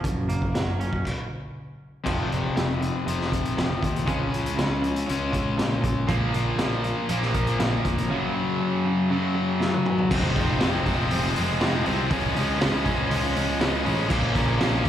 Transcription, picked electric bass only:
0.04 F#1
0.29 F#1
0.55 F#1
0.80 F#1
2.06 F1
2.32 F1
2.56 F1
3.07 F1
3.57 F1
3.83 D#2
4.08 C#2
4.33 C#2
4.60 C#2
5.10 C#2
5.60 A#2
6.09 A#1
6.35 A#1
6.60 A#1
7.09 A#1
7.61 A#1
7.85 F1
10.11 F1
10.36 F1
10.63 F1
10.86 F1
11.13 F1
11.38 F1
11.62 F1
11.87 C2
12.11 C#2
12.37 C#2
12.62 C#2
12.86 C#2
13.11 C#2
13.37 C#2
13.62 C#2
13.87 A1
14.11 A#1
14.35 A#1
14.61 A#1

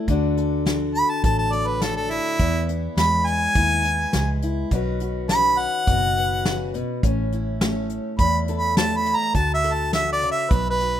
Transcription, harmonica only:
0.95 B5
1.10 A5
1.24 A5
1.39 A5
1.53 D5
1.67 B4
1.82 A4
1.96 A4
2.11 E4
2.98 B5
3.27 G#5
5.30 B5
5.59 F#5
8.19 B5
8.58 B5
8.78 A5
8.96 B5
9.16 A#5
9.35 A5
9.54 E5
9.74 A5
9.94 E5
10.12 D5
10.32 E5
10.52 B4
10.70 B4

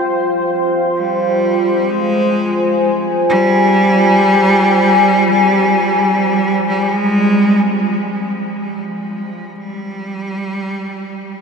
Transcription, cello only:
0.97 G3
1.90 G#3
3.29 G3
6.68 G3
6.92 G#3
7.66 G3
7.88 F3
8.62 G3
8.85 F3
9.55 G3

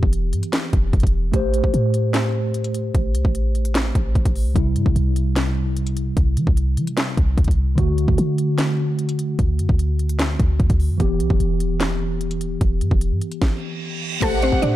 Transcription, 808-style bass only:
0.03 E1
0.33 G2
0.73 E1
0.93 E1
1.03 E1
1.34 A1
1.64 A1
1.74 A2
2.95 A1
3.15 C2
3.25 A1
3.95 A1
4.15 A1
4.25 A1
4.46 C2
4.56 C2
4.76 G2
4.86 C2
4.96 C2
6.17 C2
6.37 E3
6.47 C2
6.77 E3
7.17 C2
7.38 C2
7.48 C2
7.78 D2
8.08 D2
8.18 D3
9.39 D2
9.59 F#2
9.69 D2
10.40 D2
10.60 D2
10.70 D2
10.90 F#2
11.00 E1
11.20 B1
11.30 E1
11.40 E1
12.61 E1
12.81 G2
12.91 E1
13.11 G2
14.22 A1
14.52 A1
14.62 A2

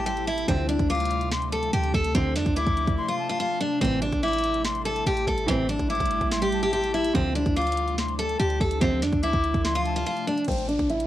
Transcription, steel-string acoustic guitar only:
0.06 G4
0.27 E4
0.48 C4
0.69 D4
0.90 F4
1.52 A4
1.73 G4
1.94 A4
2.15 C4
2.36 D4
2.57 E4
3.09 F4
3.30 F4
3.40 F4
3.61 D4
3.81 C4
4.02 D4
4.23 E4
4.85 A4
5.07 G4
5.27 A4
5.48 C4
5.69 D4
5.90 E4
6.42 G4
6.63 G4
6.73 G4
6.94 E4
7.15 C4
7.35 D4
7.57 F4
8.19 A4
8.40 G4
8.61 A4
8.81 C4
9.02 D4
9.23 E4
9.75 F4
9.96 F4
10.07 F4
10.27 D4
10.48 C4
10.69 D4
10.90 E4

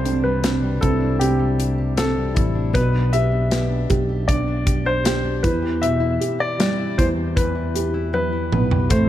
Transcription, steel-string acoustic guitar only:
Already playing: C3 G3
0.05 D4
0.25 G3
0.43 D4
0.63 G3
0.81 E4
1.00 D4
1.20 C3
1.39 G3
1.59 D4
1.78 G3
1.97 D4
2.16 G3
2.35 E4
2.55 D4
2.73 B3
2.93 D4
3.12 G4
3.32 D4
3.51 G4
3.69 D4
4.09 G4
4.48 D4
4.66 G4
4.86 D4
5.04 G4
5.25 D4
5.43 E3
5.62 G4
5.81 E3
6.00 E4
6.20 G4
6.39 E4
6.59 G4
6.78 E4
7.17 G4
7.36 E3
7.55 E4
7.74 G4
7.94 E4
8.13 G4
8.32 E4
8.52 B4
8.70 G4
8.90 A3

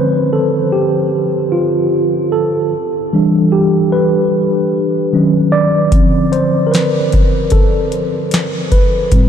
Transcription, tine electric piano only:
Already playing: D3 F3 C4 B4
0.33 A4
0.72 G4
1.52 F4
2.32 A4
3.13 E3 G3 D4
3.52 G4
3.92 B4
5.13 D#3 F#3 C#4
5.52 D5
5.93 D3 F3 C4
6.32 C5
6.67 A#4
6.72 B4
7.52 A4
8.72 B4
9.13 A2 G3 C4

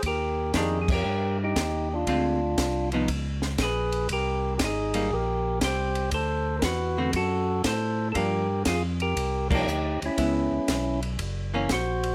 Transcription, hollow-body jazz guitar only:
0.55 D#3 A#3 D4 G4
2.07 D3 G#3 C4 F4
2.93 F3 B3 D#4
4.94 G3 A#3 D#4
6.97 D3 A3 C4 F#4
8.15 F3 A#3 D4
9.50 F3 A#3 D4
10.17 G#3 B3 E4
11.54 E3 A#3 C#4

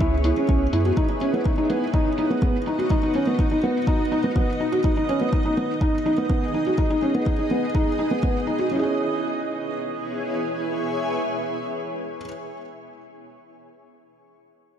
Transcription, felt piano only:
0.01 E4
0.25 E4
0.37 C#4
0.49 C#4
0.73 E4
0.85 F#4
0.97 D#4
1.09 D#4
1.21 C#4
1.34 B3
1.46 D#4
1.58 D#4
1.70 B3
1.94 D#4
2.18 D#4
2.30 B3
2.43 B3
2.67 D#4
2.79 F#4
2.91 D#4
3.03 D#4
3.15 C#4
3.27 B3
3.39 D#4
3.51 D#4
3.64 B3
3.88 D#4
4.12 D#4
4.24 B3
4.36 B3
4.60 D#4
4.72 F#4
4.85 D#4
4.97 D#4
5.09 C#4
5.21 B3
5.33 D#4
5.45 D#4
5.57 B3
5.81 D#4
6.06 D#4
6.18 B3
6.30 B3
6.54 D#4
6.67 F#4
6.78 D#4
6.90 D#4
7.02 C#4
7.15 B3
7.26 D#4
7.39 D#4
7.51 B3
7.75 D#4
7.99 D#4
8.11 B3
8.23 B3
8.47 D#4
8.59 F#4
8.71 C#4 E4
8.79 G#4
8.83 C#5

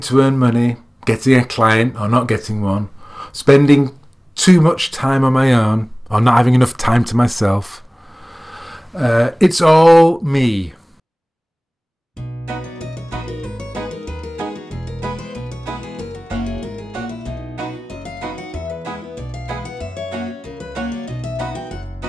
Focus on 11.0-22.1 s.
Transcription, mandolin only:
12.48 B3 F#4 D#5 B5
13.12 B3 F#4 D#5 B5
13.75 B3 G#4 D#5 G#5
14.38 B3 G#4 D#5 G#5
15.02 B3 E4 B4 G#5
15.66 B3 E4 B4 G#5
16.30 A#3 F#4 C#5 F#5
16.94 A#3 F#4 C#5 F#5
17.58 B3 F#4 D#5 B5
18.21 B3 F#4 D#5 B5
18.85 B3 E4 B4 G#5
19.48 B3 E4 B4 G#5
20.12 A#3 F#4 C#5 F#5
20.75 A#3 F#4 C#5 F#5
21.39 B3 F#4 D#5 B5
22.02 B3 F#4 D#5 B5

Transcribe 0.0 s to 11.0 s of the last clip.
to earn money, getting a client or not getting one, spending too much time on my own or not having enough time to myself. Uh, it's all me.